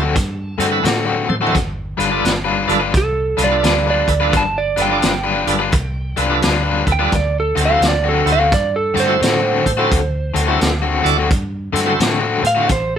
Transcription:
Already playing: D2 A5
0.02 D3 A3 C4 F#4
0.15 G2, muted overdriven electric guitar stroke, kick, snare, closed hi-hat
0.58 G2 D3 A3 C4 F#4 A4 C5, closed hi-hat
0.71 E4 F#4 A4 B4
0.83 A2 D3 A3 C4 F#4, snare, closed hi-hat
1.06 D3 A3 C4 F#4
1.28 A2 A4 C5, muted overdriven electric guitar stroke, high tom
1.41 D3 A3 C4 E4 F#4 A4 C5
1.47 floor tom
1.55 G1, kick, snare, closed hi-hat
1.97 G1 G3 D4 F4 A4 B4, closed hi-hat
2.11 G3 D4 F4 A4 B4
2.25 G1, snare, closed hi-hat
2.45 G3 D4 F4 B4
2.67 G1 D4 F4 A4 B4, closed hi-hat
2.80 G3 D4 F4 B4
2.93 C2, muted overdriven electric guitar stroke, kick, snare, closed hi-hat
2.97 A4
3.37 C2 G3 D4 F4 A4 B4, closed hi-hat
3.44 D5
3.51 D4 F4 A4 B4
3.64 D2 G3 D4 F4 B4, snare, closed hi-hat
3.87 G3 D4 F4 B4 D5
4.08 D2 A4 B4, muted overdriven electric guitar stroke, kick, closed hi-hat
4.20 G3 D4 F4 A4 B4
4.33 G1, kick, snare, closed hi-hat
4.37 A5
4.58 D5
4.77 G1 G3 D4 F4 A4 B4, closed hi-hat
4.82 G5
4.90 G3 D4 F4 A4 B4 D5
5.02 G1, snare, closed hi-hat
5.24 G3 D4 F4 B4
5.47 G1 D4 F4 A4 B4, closed hi-hat
5.59 G3 D4 F4 B4
5.72 C2, muted overdriven electric guitar stroke, kick, closed hi-hat
6.16 C2 G3 D4 F4 A4 B4, closed hi-hat
6.30 D4 F4 A4 B4
6.42 D2 G3 D4 F4 B4, snare, closed hi-hat
6.63 G3 D4 F4 B4
6.85 D2 A4 B4, muted overdriven electric guitar stroke, kick, closed hi-hat
6.92 G5
6.99 G3 D4 F4 A4 B4
7.12 D2 D5, kick, snare, closed hi-hat
7.40 A4
7.55 D2 D3 A3 C4 F#4 A4 C5, closed hi-hat
7.65 A3 C4 F#4 F5
7.69 D3 E4 F#4 A4 C5
7.81 D2, snare, closed hi-hat
7.88 D5
8.04 D3 A3 C4 F#4
8.09 A4
8.26 D2 E4 F#4 A4 C5, closed hi-hat
8.32 F5
8.38 D3 A3 C4 F#4
8.51 G2 D5, muted overdriven electric guitar stroke, kick, snare, closed hi-hat
8.76 A4
8.94 G2 D3 A3 C4 F#4 A4 D5, snare, closed hi-hat
9.00 C5
9.08 E4 F#4 A4 C5
9.21 A2 D3 A3 C4 F#4, snare, closed hi-hat
9.42 D3 A3 C4 F#4
9.65 A2 A4 C5, muted overdriven electric guitar stroke, kick, closed hi-hat
9.77 D3 A3 C4 E4 F#4 A4 C5
9.92 D2, kick, closed hi-hat
10.34 D2 D3 A3 C4 F#4 A4 C5, closed hi-hat
10.47 D3 A3 C4 E4 F#4 A4 C5
10.61 D2, snare, closed hi-hat
10.82 D3 A3 C4 F#4
11.04 D2 E4 F#4 A4 D5, closed hi-hat
11.17 D3 A3 C4 F#4
11.31 G2, muted overdriven electric guitar stroke, kick, closed hi-hat
11.73 G2 D3 A3 C4 F#4 A4 C5, closed hi-hat
11.77 snare
11.86 E4 F#4 A4 C5
12.00 A2 D3 A3 C4 F#4, snare, closed hi-hat
12.20 D3 A3 C4 F#4
12.43 A2 A4 C5 F5, muted overdriven electric guitar stroke, closed hi-hat
12.55 D3 A3 C4 E4 F#4 A4 C5
12.69 A1 C5, kick, snare, closed hi-hat

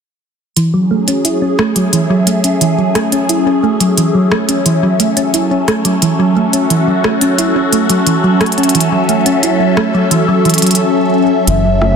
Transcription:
0.57 E3 F#3, closed hi-hat
0.74 F#3 C#4 G#4
0.91 A3
1.08 C#4, closed hi-hat
1.25 E4, closed hi-hat
1.42 C#4
1.59 A3, cross-stick
1.65 E5
1.70 A4
1.76 F#3, closed hi-hat
1.93 E3, closed hi-hat
2.10 F#3
2.27 A3, closed hi-hat
2.44 C#4, closed hi-hat
2.61 E3, closed hi-hat
2.78 F#3
2.95 A3, cross-stick, closed hi-hat
3.12 C#4, closed hi-hat
3.29 E4, closed hi-hat
3.46 C#4
3.63 A3
3.80 F#3, closed hi-hat
3.97 E3, closed hi-hat
4.14 F#3
4.32 A3, cross-stick
4.49 C#4, closed hi-hat
4.66 E3, closed hi-hat
4.83 F#3
5.00 A3, closed hi-hat
5.17 C#4, closed hi-hat
5.34 E4, closed hi-hat
5.51 C#4
5.68 A3, cross-stick, closed hi-hat
5.85 F#3, closed hi-hat
6.02 E3, closed hi-hat
6.19 F#3 F#4
6.36 A3
6.53 C#4, closed hi-hat
6.70 E3, closed hi-hat
6.87 F#3
7.04 A3, cross-stick
7.21 C#4, closed hi-hat
7.38 E4, closed hi-hat
7.55 C#4
7.73 A3, closed hi-hat
7.90 F#3, closed hi-hat
8.07 E3, closed hi-hat
8.24 F#3
8.41 A3, cross-stick, closed hi-hat
8.46 closed hi-hat
8.52 closed hi-hat
8.58 C#4, closed hi-hat
8.63 closed hi-hat
8.69 closed hi-hat
8.75 E3, closed hi-hat
8.80 closed hi-hat
8.92 F#3
9.09 A3, closed hi-hat
9.26 C#4, closed hi-hat
9.43 E4, closed hi-hat
9.60 C#4
9.77 A3, cross-stick
9.94 F#3
10.11 E3, closed hi-hat
10.28 F#3
10.45 E3, closed hi-hat
10.50 closed hi-hat
10.54 closed hi-hat
10.58 closed hi-hat
10.62 F#3, closed hi-hat
10.67 closed hi-hat
10.71 closed hi-hat
10.75 closed hi-hat
11.47 F#1 E3 E5, closed hi-hat
11.65 F#3
11.82 A3, cross-stick

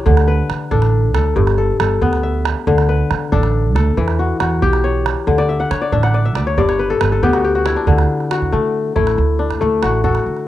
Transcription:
Already playing: E3 F#4 G4 C#5
0.06 D2 D3, calabash thump
0.17 calabash click
0.28 B4
0.50 D3, calabash click
0.71 A1 D4 A4, calabash thump, calabash click
0.82 calabash click
1.14 D2 A4, calabash click
1.36 G1 G2, calabash thump, calabash click
1.47 calabash click
1.58 A4
1.80 G1 A4, calabash click
1.91 calabash click
2.02 D2 B3, calabash thump, calabash click
2.13 calabash click
2.23 E5
2.45 calabash click
2.67 D2 D3, calabash thump
2.78 calabash click
2.89 B4
3.11 D3, calabash click
3.32 A1 D4 A4, calabash thump, calabash click
3.43 calabash click
3.75 D2 A4, calabash click
3.97 E2 E3, calabash thump, calabash click
4.08 calabash click
4.19 F#4
4.40 E2 F#4, calabash click
4.51 calabash click
4.62 B1 G4, calabash thump, calabash click
4.73 calabash click
4.84 C#5
5.06 calabash click
5.27 D2 D3, calabash thump
5.38 D5, calabash click
5.49 E5
5.60 F#5, calabash click
5.71 D3 C#5, calabash click
5.82 D5
5.92 A1 D4 E5, calabash thump, calabash click
6.03 F#5, calabash click
6.14 D5, calabash click
6.25 E5
6.35 D2 D5, calabash click
6.47 C#5
6.57 G1 G2 D5, calabash thump, calabash click
6.69 C#5, calabash click
6.79 B4
6.90 A4
7.01 G1 B4, calabash click
7.12 A4
7.23 D2 B3 G4, calabash thump, calabash click
7.33 F#4, calabash click
7.45 G4
7.55 F#4, calabash click
7.66 E4, calabash click
7.76 D4
7.87 D2 D3, calabash thump
7.99 calabash click
8.20 calabash click
8.31 F#4, calabash click
8.42 calabash thump
8.52 D3 A3
8.96 A1 A3 E4, calabash thump
9.07 calabash click
9.18 D2, calabash click
9.39 D4
9.50 calabash thump, calabash click
9.61 D2 A3
9.83 A1 F#4, calabash click
10.04 F#4 A4, calabash thump
10.15 calabash click
10.26 D3
10.37 calabash click

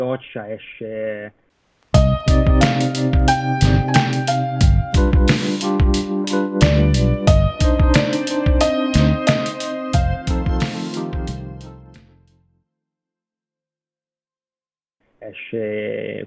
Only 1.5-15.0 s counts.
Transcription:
1.94 C2 D#5, kick, closed hi-hat
2.26 C3 C4 D#4, kick, closed hi-hat
2.31 D5
2.45 C3 C4 D#4, kick
2.50 D5
2.61 F5, snare, closed hi-hat
2.80 closed hi-hat
2.93 C3 C4 D#4, closed hi-hat
2.98 D5
3.13 kick
3.28 G5, closed hi-hat
3.58 C3 C4, closed hi-hat
3.62 G1 D#4, snare
3.67 D5
3.88 G#5
3.94 G5, snare, closed hi-hat
4.13 closed hi-hat
4.27 F5, closed hi-hat
4.61 G1, kick, closed hi-hat
4.93 G3 D4 F4, kick, closed hi-hat
4.97 B4
5.12 G3 D4 F4, kick
5.16 B4
5.28 snare, open hi-hat
5.59 G3 D4 F4, closed hi-hat
5.64 G4
5.80 kick
5.94 closed hi-hat
6.24 G3 D4, closed hi-hat
6.30 F4 B4
6.61 D2 D5, snare, closed hi-hat
6.94 B1, closed hi-hat
7.27 G1 C4 C5 D#5, kick, closed hi-hat
7.59 D4 D#4, kick, closed hi-hat
7.64 C5
7.78 D4 D#4, kick
7.83 C5
7.94 D5, snare, closed hi-hat
8.13 closed hi-hat
8.26 D4 D#4, closed hi-hat
8.31 C5
8.46 kick
8.61 D#5, closed hi-hat
8.91 C4, closed hi-hat
8.95 D2 D#4, snare
9.00 C5
9.27 D#5, snare, closed hi-hat
9.46 closed hi-hat
9.60 closed hi-hat
9.93 F1 D#3 A3 F4 F5, kick, closed hi-hat
10.26 F3 C4 D#4, kick, closed hi-hat
10.30 A4
10.46 C4 D#4 A4, kick
10.60 snare, open hi-hat
10.92 F3 C4 D#4, closed hi-hat
10.97 G4
11.13 kick
11.28 C2, closed hi-hat
11.57 F3 C4, closed hi-hat
11.63 D#4 A4
11.94 F1, snare, closed hi-hat
12.28 closed hi-hat

